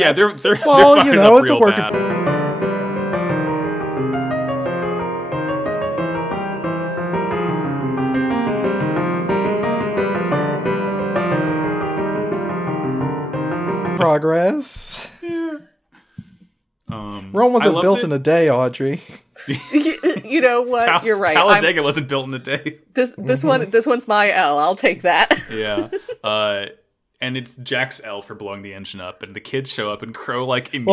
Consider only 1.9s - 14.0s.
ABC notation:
X:1
M:3/4
L:1/16
Q:1/4=89
K:Fm
V:1 name="Grand piano"
=B2 =d2 B2 c d c _B A G | A f e d c A B2 c d e d | c B G2 c3 B A4 | G4 c4 B2 e2 |
=B2 =d2 B2 c d c _B A G | E2 F2 G2 B2 c2 B2 |]
V:2 name="Grand piano" clef=bass
G, F, =D,2 G,3 F, E,4 | C,4 F,4 E,2 A,2 | =E,2 G,2 E,2 F, G, F, _E, D, C, | C, C B, A, G, E, F,2 G, A, B, A, |
G, F, =D,2 G,3 F, E,4 | G, A, G, F, E, C, =D,2 E, F, G, F, |]